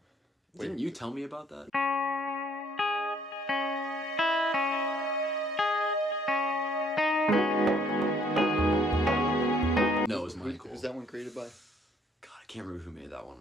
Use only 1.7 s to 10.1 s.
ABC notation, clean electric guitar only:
X:1
M:4/4
L:1/8
Q:"Swing 16ths" 1/4=86
K:G#phr
V:1 name="Clean electric guitar"
C3 G z C2 E | C3 G z C2 D | C3 G z C2 D |]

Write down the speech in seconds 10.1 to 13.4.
No, it was Michael. Is that one created by? God, I can't remember who made that one.